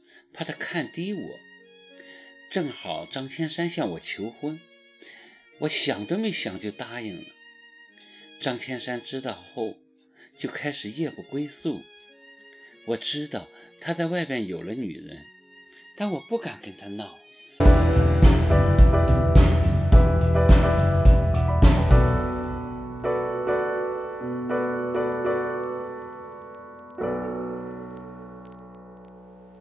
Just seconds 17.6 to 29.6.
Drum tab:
HH |xxxxxxxx|xxxxxxxx|--------|--------|
SD |--o---o-|--o---o-|--------|--------|
FT |-o-o-o-o|--------|--------|--------|
BD |o-o-o-o-|o-o-o-oo|--------|--------|

HH |--------|
SD |--------|
FT |--------|
BD |--------|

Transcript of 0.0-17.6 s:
怕他看低我。正好张千山向我求婚，我想都没想就答应了。张千山知道后就开始夜不归宿，我知道他在外边有了女人，但我不敢跟他闹，